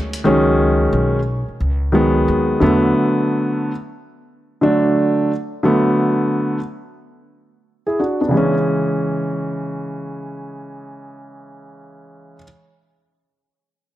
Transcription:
0.00 0.23 D2 medium
0.13 closed hi-hat soft
0.24 0.89 C#2 medium
0.24 1.18 D#3 medium
0.24 1.18 F#3 medium
0.24 1.18 G#3 medium
0.24 1.19 C#4 medium
0.93 1.45 B1 medium
1.48 muted upright bass stroke soft
1.60 2.24 C#2 medium
1.92 2.60 D#3 medium
1.92 2.59 F#3 medium
1.92 2.61 G#3 medium
1.92 2.61 B3 medium
2.28 2.60 D#2 medium
2.60 2.93 E2 medium
2.60 3.70 D3 medium
2.60 3.70 F#3 medium
2.60 3.71 A3 medium
2.60 3.71 B3 medium
4.61 5.30 D3 medium
4.61 5.30 F#3 medium
4.61 5.31 A3 medium
4.61 5.31 D4 medium
5.63 6.57 D3 medium
5.63 6.57 F#3 medium
5.63 6.57 A3 medium
5.63 6.58 B3 medium
7.87 7.99 E4 soft
7.87 7.99 G#4 medium
7.99 8.20 D4 soft
7.99 8.20 F#4 medium
8.21 8.53 B3 soft
8.21 8.53 D4 medium
8.28 12.36 C#3 medium
8.28 12.38 E3 medium
8.34 12.41 G#3 medium
8.34 12.44 C#4 medium

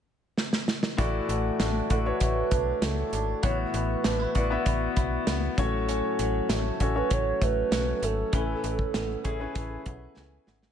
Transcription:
0.37 snare medium
0.53 snare medium
0.68 snare medium
0.83 snare medium
0.97 1.21 A1 loud
0.97 1.86 A2 medium
0.97 3.43 E3 medium
0.97 1.74 A3 medium
0.97 1.74 E4 medium
0.97 1.74 F#4 medium
0.97 1.91 F#4 medium
0.97 1.74 D5 medium
0.97 kick loud
0.97 closed hi-hat medium
1.29 1.51 A1 medium
1.29 2.20 A3 medium
1.29 closed hi-hat medium
1.60 1.82 A1 medium
1.60 2.51 D4 medium
1.60 snare loud
1.60 closed hi-hat medium
1.90 2.12 A1 medium
1.90 2.03 A3 medium
1.90 2.03 E4 medium
1.90 2.03 F#4 medium
1.90 3.43 F#4 medium
1.90 1.99 A4 medium
1.90 2.03 D5 medium
1.90 kick medium
1.90 closed hi-hat medium
2.05 3.06 A3 medium
2.05 3.07 E4 medium
2.05 3.07 F#4 medium
2.05 2.21 B4 medium
2.05 3.07 C#5 medium
2.20 2.43 A1 loud
2.20 2.81 A3 medium
2.20 2.85 B4 medium
2.20 kick medium
2.20 closed hi-hat medium
2.51 2.74 B1 medium
2.51 3.12 D4 medium
2.51 kick medium
2.51 closed hi-hat medium
2.82 3.04 C#2 medium
2.82 3.50 A3 medium
2.82 3.44 A4 medium
2.82 snare loud
2.82 closed hi-hat medium
3.13 3.35 G#1 medium
3.13 3.50 D4 medium
3.13 closed hi-hat medium
3.43 3.65 A1 loud
3.43 4.31 A2 medium
3.43 5.58 E3 medium
3.43 4.19 B3 medium
3.43 4.19 E4 medium
3.43 4.19 F#4 medium
3.43 4.35 F#4 medium
3.43 3.58 C#5 medium
3.43 4.20 E5 medium
3.43 kick loud
3.43 closed hi-hat medium
3.74 3.96 A1 loud
3.74 4.65 B3 medium
3.74 4.93 B4 medium
3.74 closed hi-hat medium
4.04 4.27 A1 medium
4.04 4.20 D4 medium
4.04 snare loud
4.04 closed hi-hat medium
4.20 4.95 E4 medium
4.35 4.57 A1 medium
4.35 4.48 B3 medium
4.35 4.48 E4 medium
4.35 7.85 F#4 medium
4.35 4.48 F#4 medium
4.35 4.48 D5 medium
4.35 kick medium
4.35 closed hi-hat medium
4.50 5.51 B3 medium
4.50 5.52 E4 medium
4.50 5.52 F#4 medium
4.50 5.52 E5 medium
4.66 4.88 A1 medium
4.66 5.26 B3 medium
4.66 kick medium
4.66 closed hi-hat medium
4.96 5.19 B1 medium
4.96 5.64 E4 medium
4.96 kick medium
4.96 closed hi-hat medium
5.27 5.49 C#2 loud
5.27 5.64 B3 medium
5.27 snare loud
5.27 closed hi-hat medium
5.58 6.02 A1 loud
5.58 6.46 A2 medium
5.58 5.87 F#3 medium
5.58 6.59 A3 medium
5.58 6.59 C#4 medium
5.58 6.59 F#4 medium
5.58 6.59 C#5 medium
5.58 kick loud
5.58 closed hi-hat medium
5.89 6.18 F#3 medium
5.89 6.80 C#4 medium
5.89 closed hi-hat medium
6.19 6.41 A1 loud
6.19 7.09 F#3 medium
6.19 closed hi-hat medium
6.49 6.71 A1 loud
6.49 7.41 A3 medium
6.49 snare loud
6.49 closed hi-hat medium
6.80 7.02 A1 loud
6.80 6.93 A3 medium
6.80 8.33 C#4 medium
6.80 6.93 C#4 medium
6.80 6.93 F#4 medium
6.80 6.99 A4 medium
6.80 6.93 C#5 medium
6.80 kick medium
6.80 closed hi-hat medium
6.95 7.96 A3 medium
6.95 7.96 C#4 medium
6.95 7.96 F#4 medium
6.95 7.14 B4 medium
6.95 7.97 C#5 medium
7.11 7.33 A1 loud
7.11 7.71 F#3 medium
7.11 7.44 C#5 loud
7.11 kick medium
7.11 closed hi-hat medium
7.41 7.64 A1 medium
7.41 8.02 A3 medium
7.41 8.06 B4 loud
7.41 kick medium
7.41 closed hi-hat medium
7.71 7.94 B1 medium
7.71 8.32 F#3 medium
7.71 snare loud
7.71 closed hi-hat medium
8.02 8.24 G#1 medium
8.02 8.94 A3 medium
8.02 10.48 A4 medium
8.02 closed hi-hat medium
8.33 8.55 A1 loud
8.33 9.21 A2 medium
8.33 8.63 E3 medium
8.33 9.09 A3 medium
8.33 9.24 C#4 medium
8.33 9.09 C#4 medium
8.33 9.09 E4 medium
8.33 9.10 B4 medium
8.33 kick loud
8.33 closed hi-hat medium
8.63 8.86 A1 medium
8.63 9.55 E3 medium
8.63 closed hi-hat medium
8.79 kick medium
8.94 9.16 A1 loud
8.94 9.85 B3 medium
8.94 snare loud
8.94 closed hi-hat medium
9.24 9.47 A1 medium
9.24 9.37 A3 medium
9.24 10.72 C#4 medium
9.24 9.37 C#4 medium
9.24 9.38 E4 medium
9.24 9.38 G#4 medium
9.24 kick medium
9.24 closed hi-hat medium
9.40 10.41 A3 medium
9.40 10.41 C#4 medium
9.40 10.41 E4 medium
9.40 10.42 B4 medium
9.55 9.78 A1 loud
9.55 10.16 E3 medium
9.55 kick medium
9.55 closed hi-hat medium
9.86 10.08 B1 loud
9.86 10.47 B3 medium
9.86 kick medium
9.86 closed hi-hat medium
10.16 10.39 C#2 medium
10.16 10.72 E3 medium
10.16 snare medium
10.47 10.69 G#1 medium
10.47 10.72 B3 medium
10.47 snare medium
10.63 snare medium

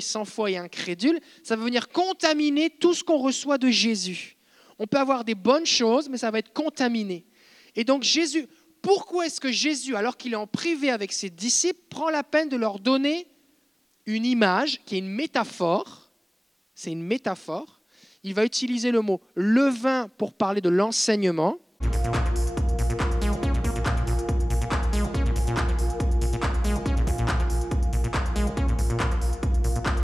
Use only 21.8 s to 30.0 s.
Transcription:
21.80 21.92 A#1 medium
21.80 21.88 A#2 medium
21.80 30.03 F4 medium
21.80 30.03 A#4 medium
21.80 30.03 F5 medium
21.80 30.03 G#5 medium
21.80 closed hi-hat medium
21.93 22.04 A#1 loud
21.93 21.97 G#2 medium
21.93 open hi-hat loud
22.04 22.13 A#2 medium
22.04 closed hi-hat medium
22.14 22.21 A#2 loud
22.14 kick loud
22.14 clap loud
22.14 closed hi-hat medium
22.26 22.35 A#1 medium
22.26 22.29 F3 medium
22.26 closed hi-hat medium
22.36 22.47 A#1 medium
22.36 open hi-hat loud
22.47 closed hi-hat medium
22.57 kick loud
22.57 closed hi-hat medium
22.69 22.78 A#1 medium
22.69 closed hi-hat medium
22.79 22.90 A#1 loud
22.79 22.82 A#2 medium
22.79 open hi-hat loud
22.90 22.93 A#2 medium
22.90 closed hi-hat medium
23.00 23.11 A#1 medium
23.00 kick loud
23.00 clap loud
23.00 closed hi-hat medium
23.12 23.21 A#1 medium
23.12 closed hi-hat medium
23.22 23.33 A#1 loud
23.22 23.34 G#3 loud
23.22 open hi-hat loud
23.33 23.36 A#2 medium
23.33 closed hi-hat medium
23.43 23.52 C#4 loud
23.43 kick loud
23.43 closed hi-hat medium
23.54 23.64 A#1 medium
23.54 23.60 A#2 medium
23.54 closed hi-hat soft
23.64 23.76 A#1 loud
23.64 23.71 A#3 medium
23.64 kick medium
23.64 open hi-hat loud
23.76 23.79 A#2 medium
23.76 closed hi-hat soft
23.86 23.95 A#2 medium
23.86 kick loud
23.86 clap loud
23.86 closed hi-hat medium
23.97 24.07 A#1 medium
23.97 24.03 A#2 medium
23.97 closed hi-hat medium
24.07 24.18 A#1 loud
24.07 24.14 A#2 medium
24.07 open hi-hat loud
24.19 closed hi-hat medium
24.29 kick loud
24.29 closed hi-hat medium
24.40 24.50 A#1 medium
24.40 closed hi-hat medium
24.50 24.61 A#1 loud
24.50 24.54 A#2 medium
24.50 open hi-hat loud
24.62 24.65 A#2 medium
24.62 closed hi-hat medium
24.72 24.82 A#1 medium
24.72 kick loud
24.72 clap loud
24.72 closed hi-hat soft
24.83 24.92 A#1 medium
24.83 closed hi-hat soft
24.93 25.04 A#1 loud
24.93 25.06 G#3 loud
24.93 open hi-hat loud
25.04 25.08 A#2 medium
25.04 closed hi-hat soft
25.14 25.24 C#4 loud
25.14 kick loud
25.14 closed hi-hat medium
25.26 25.35 A#1 medium
25.26 25.31 A#2 medium
25.26 closed hi-hat soft
25.36 25.47 A#1 loud
25.36 25.40 G#2 medium
25.36 open hi-hat loud
25.47 25.56 A#2 medium
25.47 closed hi-hat soft
25.57 25.64 A#2 loud
25.57 kick loud
25.57 clap loud
25.57 closed hi-hat medium
25.69 25.78 A#1 medium
25.69 25.72 F3 medium
25.69 closed hi-hat soft
25.79 25.90 A#1 loud
25.79 open hi-hat loud
25.90 closed hi-hat medium
26.00 kick loud
26.00 closed hi-hat medium
26.11 26.21 A#1 medium
26.11 closed hi-hat soft
26.21 26.33 A#1 medium
26.21 26.25 A#2 medium
26.21 open hi-hat loud
26.33 26.36 A#2 medium
26.33 closed hi-hat medium
26.43 26.54 A#1 medium
26.43 kick loud
26.43 clap loud
26.43 closed hi-hat soft
26.54 26.64 A#1 medium
26.54 closed hi-hat soft
26.64 26.76 A#1 loud
26.64 26.77 G#3 loud
26.64 open hi-hat loud
26.76 26.79 A#2 medium
26.76 closed hi-hat soft
26.86 26.95 C#4 loud
26.86 kick loud
26.86 closed hi-hat medium
26.97 27.06 A#1 medium
26.97 27.03 A#2 medium
26.97 closed hi-hat medium
27.07 27.18 A#1 loud
27.07 27.11 G#2 medium
27.07 kick medium
27.07 open hi-hat loud
27.18 27.27 A#2 medium
27.18 closed hi-hat soft
27.28 27.35 A#2 loud
27.28 kick loud
27.28 clap loud
27.28 closed hi-hat medium
27.40 27.49 A#1 medium
27.40 27.43 F3 medium
27.40 closed hi-hat soft
27.50 27.61 A#1 loud
27.50 open hi-hat loud
27.61 closed hi-hat soft
27.71 kick loud
27.71 closed hi-hat medium
27.83 27.92 A#1 medium
27.83 closed hi-hat medium
27.93 28.04 A#1 loud
27.93 27.97 A#2 medium
27.93 open hi-hat loud
28.04 28.08 A#2 medium
28.04 closed hi-hat medium
28.14 28.25 A#1 medium
28.14 kick loud
28.14 clap loud
28.14 closed hi-hat medium
28.26 28.35 A#1 medium
28.26 closed hi-hat medium
28.36 28.47 A#1 loud
28.36 28.49 G#3 loud
28.36 open hi-hat loud
28.47 28.50 A#2 medium
28.47 closed hi-hat soft
28.57 28.67 C#4 loud
28.57 kick loud
28.57 closed hi-hat medium
28.68 28.78 A#1 medium
28.68 28.74 A#2 medium
28.68 closed hi-hat medium
28.79 28.90 A#1 loud
28.79 28.82 G#2 medium
28.79 open hi-hat loud
28.90 28.98 A#2 medium
28.90 closed hi-hat medium
29.00 29.06 A#2 loud
29.00 kick loud
29.00 clap loud
29.00 closed hi-hat medium
29.11 29.21 A#1 medium
29.11 29.15 F3 medium
29.11 closed hi-hat medium
29.21 29.33 A#1 loud
29.21 open hi-hat medium
29.33 closed hi-hat medium
29.43 kick loud
29.43 closed hi-hat medium
29.54 29.64 A#1 medium
29.54 closed hi-hat medium
29.64 29.75 A#1 loud
29.64 29.68 A#2 medium
29.64 open hi-hat loud
29.76 29.79 A#2 medium
29.76 closed hi-hat medium
29.86 29.97 A#1 medium
29.86 kick loud
29.86 clap loud
29.86 closed hi-hat medium
29.97 30.03 A#1 medium
29.97 closed hi-hat medium

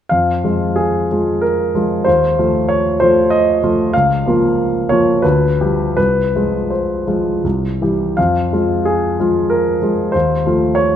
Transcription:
0.09 0.44 F2 soft
0.09 0.77 F5 medium
0.44 1.07 F3 soft
0.44 1.07 G#3 soft
0.44 1.08 F4 soft
0.76 1.42 G#4 medium
1.12 1.71 F3 soft
1.12 1.71 G#3 soft
1.12 1.71 F4 soft
1.41 2.05 A#4 medium
1.75 2.03 F3 soft
1.75 2.03 G#3 soft
1.75 2.03 F4 soft
2.05 2.37 D#2 soft
2.05 2.68 C5 medium
2.39 2.96 F3 soft
2.39 2.96 A3 soft
2.39 2.96 F4 soft
2.69 2.99 C#5 medium
3.00 3.59 F3 soft
3.00 3.59 A3 soft
3.00 3.59 F4 soft
3.00 3.31 C5 medium
3.30 3.93 D#5 medium
3.63 3.91 F3 soft
3.63 3.91 A3 soft
3.63 3.91 F4 soft
3.93 4.25 C#2 medium
3.93 4.89 F5 medium
4.26 4.86 F3 soft
4.26 4.86 A#3 soft
4.26 4.87 F4 soft
4.89 5.21 F3 soft
4.89 5.21 A#3 soft
4.89 5.21 F4 soft
4.89 5.23 C#5 medium
5.22 5.58 D2 soft
5.22 5.95 B4 medium
5.61 5.94 F3 soft
5.61 5.94 G3 soft
5.61 5.94 G4 soft
5.97 6.34 C2 soft
5.97 6.71 B4 medium
6.35 7.04 F3 soft
6.35 7.04 G#3 soft
6.35 7.04 F4 soft
6.70 7.44 C5 soft
7.07 7.40 F3 soft
7.07 7.40 G#3 soft
7.07 7.41 F4 soft
7.44 7.80 C2 soft
7.82 8.14 E3 soft
7.82 8.14 G3 soft
7.82 8.14 G4 soft
8.17 8.51 F2 soft
8.17 8.86 F5 medium
8.53 9.15 F3 soft
8.53 9.15 G#3 soft
8.53 9.16 F4 soft
8.85 9.51 G#4 medium
9.20 9.79 F3 soft
9.20 9.79 G#3 soft
9.20 9.79 F4 soft
9.50 10.14 A#4 medium
9.82 10.11 F3 soft
9.82 10.11 G#3 soft
9.82 10.11 F4 soft
10.12 10.44 D#2 soft
10.12 10.75 C5 medium
10.46 10.95 F3 soft
10.46 10.95 A3 soft
10.46 10.95 F4 soft
10.75 10.95 C#5 medium

